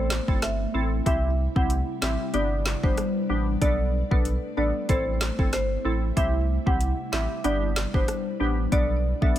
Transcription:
0.00 0.20 A1 loud
0.00 1.04 A3 medium
0.00 0.24 C4 loud
0.00 0.24 E4 medium
0.00 2.31 E4 medium
0.00 0.24 A4 loud
0.00 0.25 C5 loud
0.10 snare loud
0.10 clap medium
0.28 0.67 G1 medium
0.28 0.48 C4 medium
0.28 0.48 E4 medium
0.28 0.48 A4 medium
0.28 kick loud
0.42 0.89 E5 medium
0.42 cross-stick loud
0.42 snare medium
0.42 closed hi-hat medium
0.74 1.01 A1 medium
0.74 0.97 C4 medium
0.74 0.97 E4 medium
0.74 0.97 A4 medium
1.06 1.48 C2 loud
1.06 3.59 G3 medium
1.06 1.29 C4 loud
1.06 1.29 E4 medium
1.06 1.29 G4 loud
1.06 1.28 E5 loud
1.06 kick medium
1.06 closed hi-hat medium
1.56 1.83 C2 loud
1.56 1.76 C4 medium
1.56 1.76 E4 medium
1.56 1.76 G4 medium
1.56 1.66 F#5 medium
1.56 kick loud
1.70 closed hi-hat medium
2.02 2.17 A1 medium
2.02 2.24 C4 medium
2.02 2.25 E4 medium
2.02 2.25 G4 medium
2.02 2.14 E5 medium
2.02 snare loud
2.02 clap medium
2.34 2.75 G1 loud
2.34 2.79 B3 loud
2.34 2.79 D4 medium
2.34 4.87 D4 medium
2.34 2.80 G4 loud
2.34 2.46 D5 medium
2.34 closed hi-hat medium
2.66 snare loud
2.66 clap medium
2.83 2.95 G1 medium
2.83 3.04 B3 medium
2.83 3.04 D4 medium
2.83 3.04 G4 medium
2.83 2.93 C5 medium
2.83 kick medium
2.98 cross-stick loud
2.98 closed hi-hat medium
3.29 3.56 A1 medium
3.29 3.52 B3 medium
3.29 3.52 D4 medium
3.29 3.52 G4 medium
3.61 4.03 B1 loud
3.61 6.14 A3 medium
3.61 3.84 B3 loud
3.61 3.84 D4 medium
3.61 3.84 A4 loud
3.61 3.84 D5 loud
3.61 kick medium
3.61 closed hi-hat medium
4.11 4.38 B1 loud
4.11 4.31 B3 medium
4.11 4.31 D4 medium
4.11 4.31 A4 medium
4.11 4.21 B4 medium
4.11 kick medium
4.25 closed hi-hat medium
4.57 4.72 A1 medium
4.57 4.80 B3 medium
4.57 4.80 D4 medium
4.57 4.80 A4 medium
4.57 4.70 D5 medium
4.89 5.31 A1 loud
4.89 5.35 C4 loud
4.89 5.35 E4 medium
4.89 7.42 E4 medium
4.89 5.35 A4 loud
4.89 5.36 C5 loud
4.89 kick medium
4.89 closed hi-hat medium
5.21 snare loud
5.21 clap medium
5.39 5.77 G1 medium
5.39 5.59 C4 medium
5.39 5.59 E4 medium
5.39 5.59 A4 medium
5.39 kick medium
5.53 6.00 C5 medium
5.53 cross-stick medium
5.53 snare medium
5.53 closed hi-hat medium
5.85 6.12 A1 loud
5.85 6.07 C4 medium
5.85 6.08 E4 medium
5.85 6.08 A4 medium
6.17 6.58 C2 loud
6.17 8.70 G3 medium
6.17 6.39 C4 loud
6.17 6.39 E4 medium
6.17 6.40 G4 loud
6.17 6.39 E5 loud
6.17 kick medium
6.17 closed hi-hat medium
6.66 6.93 C2 loud
6.66 6.86 C4 medium
6.66 6.87 E4 medium
6.66 6.87 G4 medium
6.66 6.76 F#5 medium
6.66 kick medium
6.81 closed hi-hat medium
7.12 7.27 A1 loud
7.12 7.35 C4 medium
7.12 7.35 E4 medium
7.12 7.35 G4 medium
7.12 7.25 E5 medium
7.12 snare loud
7.12 clap medium
7.44 7.86 G1 loud
7.44 7.90 B3 loud
7.44 7.90 D4 medium
7.44 9.38 D4 medium
7.44 7.90 G4 loud
7.44 7.57 D5 medium
7.44 closed hi-hat medium
7.76 snare loud
7.76 clap medium
7.94 8.06 G1 loud
7.94 8.14 B3 medium
7.94 8.14 D4 medium
7.94 8.14 G4 medium
7.94 8.04 C5 medium
7.94 kick loud
8.08 cross-stick loud
8.08 closed hi-hat medium
8.40 8.67 A1 medium
8.40 8.63 B3 medium
8.40 8.63 D4 medium
8.40 8.63 G4 medium
8.72 9.14 B1 loud
8.72 9.38 A3 medium
8.72 8.95 B3 loud
8.72 8.95 D4 medium
8.72 8.95 A4 loud
8.72 8.94 D5 loud
8.72 kick medium
8.72 closed hi-hat medium
9.22 9.38 B1 loud
9.22 9.38 B3 medium
9.22 9.38 D4 medium
9.22 9.38 A4 medium
9.22 9.32 E5 medium
9.22 kick loud

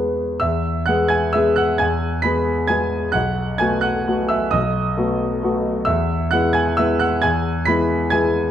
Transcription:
0.00 0.42 E2 soft
0.00 0.44 G#3 soft
0.00 0.44 B3 soft
0.00 0.45 B4 soft
0.00 0.16 G#5 medium
0.40 0.87 E2 medium
0.40 0.84 E5 medium
0.40 0.87 E6 medium
0.86 1.32 G#3 soft
0.86 1.32 B3 soft
0.86 1.32 G#4 soft
0.86 1.09 F#5 medium
0.86 1.10 F#6 medium
1.08 1.33 G#5 medium
1.08 1.34 G#6 medium
1.33 1.77 G#3 soft
1.33 1.77 B3 soft
1.33 1.77 G#4 soft
1.33 1.56 E5 medium
1.33 1.57 E6 medium
1.56 1.79 F#5 medium
1.56 1.80 F#6 medium
1.78 2.24 E2 medium
1.78 2.21 G#5 medium
1.78 2.24 G#6 medium
2.22 2.66 G#3 soft
2.22 2.66 B3 soft
2.22 2.66 G#4 soft
2.22 2.66 B5 medium
2.22 2.69 B6 medium
2.67 3.11 G#3 soft
2.67 3.11 B3 soft
2.67 3.11 G#4 soft
2.67 3.11 G#5 medium
2.67 3.14 G#6 medium
3.12 3.59 B1 medium
3.12 3.56 F#5 medium
3.12 3.59 F#6 medium
3.58 4.03 A3 soft
3.58 4.03 B3 soft
3.58 4.04 F#4 soft
3.58 3.82 G#5 medium
3.58 3.83 G#6 medium
3.81 4.26 F#5 medium
3.81 4.29 F#6 medium
4.08 4.49 A3 soft
4.08 4.49 B3 soft
4.08 4.49 F#4 soft
4.29 4.51 E5 medium
4.29 4.52 E6 medium
4.51 4.96 B1 medium
4.51 5.83 D#5 medium
4.51 5.87 D#6 medium
4.97 5.39 A3 soft
4.97 5.39 B3 soft
4.97 5.40 F#4 soft
5.43 5.84 A3 soft
5.43 5.84 B3 soft
5.43 5.84 F#4 soft
5.85 6.31 E2 medium
5.85 6.29 E5 medium
5.85 6.31 E6 medium
6.31 6.75 G#3 soft
6.31 6.76 B3 soft
6.31 6.76 E4 soft
6.31 6.54 F#5 medium
6.31 6.55 F#6 medium
6.53 6.77 G#5 medium
6.53 6.78 G#6 medium
6.77 7.20 G#3 soft
6.77 7.20 B3 soft
6.77 7.20 E4 soft
6.77 7.00 E5 medium
6.77 7.01 E6 medium
6.99 7.22 F#5 medium
6.99 7.23 F#6 medium
7.22 7.66 E2 medium
7.22 7.64 G#5 medium
7.22 7.67 G#6 medium
7.65 8.09 G#3 soft
7.65 8.09 B3 soft
7.65 8.09 E4 soft
7.65 8.09 B5 medium
7.65 8.12 B6 medium
8.10 8.51 G#3 soft
8.10 8.51 B3 soft
8.10 8.51 E4 soft
8.10 8.51 G#5 medium
8.10 8.51 G#6 medium

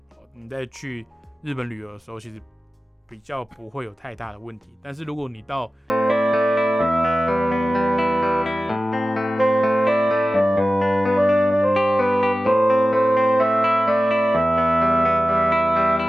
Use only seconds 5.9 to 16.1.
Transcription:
5.90 6.81 A2 medium
5.90 6.32 A3 medium
5.90 6.85 C4 medium
5.90 6.11 C5 medium
6.09 6.57 E4 medium
6.09 6.82 D5 medium
6.33 6.85 A3 medium
6.57 7.98 E4 medium
6.79 8.69 E2 medium
6.79 7.28 E5 loud
7.05 7.50 B3 medium
7.27 7.74 G3 soft
7.27 8.42 B4 medium
7.52 8.74 B3 medium
7.75 8.21 G3 medium
7.98 8.45 E4 medium
8.23 8.74 G3 medium
8.46 8.74 E4 medium
8.69 10.35 A2 medium
8.93 9.39 C4 medium
9.16 9.62 A3 medium
9.39 10.39 C4 medium
9.39 9.88 C5 medium
9.63 10.10 A3 medium
9.87 10.39 E4 medium
9.87 10.33 D5 medium
10.11 10.39 A3 medium
10.34 10.56 G2 medium
10.34 10.59 D5 medium
10.57 12.46 G2 medium
10.57 11.04 B4 medium
10.81 11.28 D4 medium
11.05 11.52 B3 medium
11.05 11.18 B4 medium
11.17 11.50 D5 medium
11.29 12.51 D4 medium
11.51 11.64 D5 medium
11.63 12.00 C5 medium
11.76 12.22 G4 medium
11.99 12.51 B3 medium
11.99 12.32 B4 medium
12.23 12.51 G4 medium
12.46 14.35 A2 medium
12.46 12.91 C5 medium
12.70 13.15 C4 medium
12.93 13.39 A3 medium
12.93 13.42 C5 medium
13.17 14.39 C4 medium
13.40 13.86 A3 medium
13.40 13.89 E5 loud
13.64 14.10 E4 medium
13.87 14.39 A3 medium
13.87 14.36 D5 medium
14.11 15.52 E4 medium
14.35 16.09 E2 medium
14.35 15.96 E5 loud
14.58 15.04 B3 medium
14.82 15.28 G3 medium
15.05 16.09 B3 medium
15.29 15.75 G3 medium
15.52 15.98 E4 medium
15.76 16.09 G3 medium
16.00 16.09 E4 medium

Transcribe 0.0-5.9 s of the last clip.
哦你在去日本旅游的时候，其实比较不会有太大的问题。但是如果你到